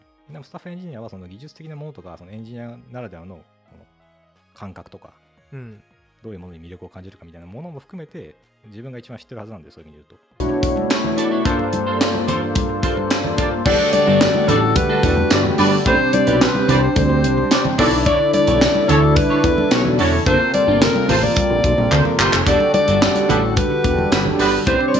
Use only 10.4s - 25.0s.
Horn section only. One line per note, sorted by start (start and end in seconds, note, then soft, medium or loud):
14.48 14.57 D4 medium
14.48 14.57 A4 medium
14.48 14.57 B4 medium
14.48 14.57 D5 loud
15.31 15.43 D4 medium
15.31 15.43 A4 medium
15.31 15.43 B4 medium
15.31 15.43 D5 loud
15.58 15.76 D4 loud
15.58 15.76 A4 medium
15.58 15.76 B4 medium
15.58 15.76 D5 loud
16.68 16.77 D4 loud
16.68 16.77 G4 medium
16.68 16.77 B4 medium
16.68 16.77 D5 loud
17.51 17.63 D4 medium
17.51 17.63 G4 medium
17.51 17.63 B4 medium
17.51 17.63 D5 loud
17.79 17.96 D4 loud
17.79 17.96 F#4 loud
17.79 17.96 A4 loud
17.79 17.96 D5 loud
18.88 18.97 C#4 loud
18.88 18.97 F#4 medium
18.88 18.97 A4 loud
18.88 18.97 C#5 loud
19.71 19.83 C#4 medium
19.71 19.83 F#4 medium
19.71 19.83 A4 medium
19.71 19.83 C#5 loud
19.99 20.17 C#4 loud
19.99 20.16 F#4 loud
19.99 20.16 A4 medium
19.99 20.17 C#5 loud
21.09 21.18 C4 medium
21.09 21.18 F4 medium
21.09 21.18 A4 medium
21.09 21.18 C5 loud
21.91 22.03 C4 medium
21.91 22.03 F4 medium
21.91 22.03 A4 medium
21.91 22.03 C5 medium
22.18 22.54 C4 loud
22.18 22.54 G4 loud
22.18 22.54 A4 loud
22.18 22.54 C5 loud
23.28 23.37 B3 medium
23.28 23.37 G4 loud
23.28 23.37 B4 medium
24.11 24.23 B3 medium
24.11 24.23 G4 medium
24.11 24.23 B4 loud
24.39 24.57 B3 medium
24.39 24.57 G4 medium
24.39 24.57 B4 loud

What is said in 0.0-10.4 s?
でもスタッフエンジニアはその技術的なものとか、そのエンジニアならではのこの感覚とか、うん。どういうものに魅力を感じるかみたいなものも含めて、自分が一番知ってるはずなんで、そういう意味で言う